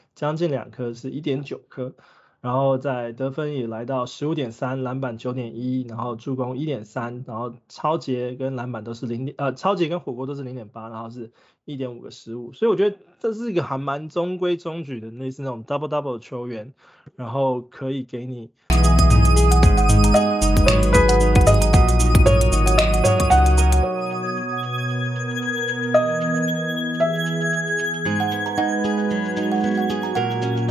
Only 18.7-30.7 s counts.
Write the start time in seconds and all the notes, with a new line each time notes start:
Already playing: B1 E3 G#3 B3 D#4 G#4 E5 D#6
18.73 closed hi-hat, shaker
18.84 G#4, shaker
18.99 kick, closed hi-hat, shaker
19.10 D#4, mid tom, shaker
19.25 closed hi-hat, shaker
19.36 G#4, shaker
19.51 F#5, closed hi-hat, shaker
19.63 G#1 G#2 G#3, kick, shaker
19.77 F#5, shaker
19.89 D#4, mid tom, shaker
20.04 A#5, closed hi-hat, shaker
20.14 G#4 D#5 F#5, shaker
20.29 B4
20.41 F#1 D#4, shaker
20.55 F#4, kick, closed hi-hat, shaker
20.66 G#1 F#3 C#5, finger snap, mid tom, shaker
20.83 closed hi-hat, shaker
20.93 G#4 B4, kick, shaker
21.08 F#5, closed hi-hat, shaker
21.20 D#4, shaker
21.35 F#5, kick, closed hi-hat
21.41 closed hi-hat
21.47 G#4 D#5, closed hi-hat, mid tom, shaker
21.54 closed hi-hat
21.61 A#5, closed hi-hat, shaker
21.73 A#1 A#2 F#5, kick, shaker
21.89 closed hi-hat, shaker
22.00 D#4 C#5, shaker
22.15 kick, closed hi-hat
22.26 A#4 C#5, mid tom, shaker
22.41 closed hi-hat
22.52 G#1 D#4, shaker
22.66 F#5, closed hi-hat, shaker
22.78 F#3 D#5, finger snap, shaker
22.93 F#5, closed hi-hat, shaker
23.04 A#4 C#5 F#5, mid tom, shaker
23.20 C#6, kick, closed hi-hat
23.30 C#2 D#4 F#5, shaker
23.46 closed hi-hat, shaker
23.58 A#4 A#5, shaker
23.72 F#5, closed hi-hat, shaker
23.83 B2 C#5 G#6, shaker
23.92 B3
23.99 shaker
24.10 shaker
24.25 shaker
24.37 shaker
24.63 shaker
24.78 A#4, shaker
24.89 shaker
25.04 shaker
25.16 shaker
25.30 shaker
25.42 shaker
25.57 shaker
25.68 shaker
25.83 shaker
25.94 E3 D#5, shaker
26.10 shaker
26.21 shaker
26.36 shaker
26.47 shaker
26.91 G#4, shaker
27.00 E5, shaker
27.15 shaker
27.26 shaker
27.41 shaker
27.52 shaker
27.67 shaker
27.79 shaker
27.94 shaker
28.05 G#2 G#3 G#4, shaker
28.20 F#5, shaker
28.29 B3 B4, shaker
28.46 A#5, shaker
28.58 D#4 F#5, shaker
28.73 F#4
28.84 G#4, shaker
28.99 shaker
29.10 F#3, shaker
29.25 shaker
29.37 D#4, shaker
29.52 F#5, shaker
29.54 shaker
29.57 shaker
29.60 shaker
29.63 B3, shaker
29.67 shaker
29.71 shaker
29.74 F#5, shaker
29.78 shaker
29.90 G#4, shaker
30.03 A#5, shaker
30.15 A#2 A#4 F#5, shaker
30.31 shaker
30.42 C#4, shaker
30.50 C#4
30.57 shaker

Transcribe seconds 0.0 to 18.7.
将近两颗是一点九颗。然后在得分也来到十五点三，篮板九点一，然后助攻一点三，然后抄截跟篮板都是零点，呃，抄截跟火锅都是零点八，然后是 一点五个失误，所以我觉得这是一个还蛮中规中矩的类似那种 double double 的球员，然后可以给你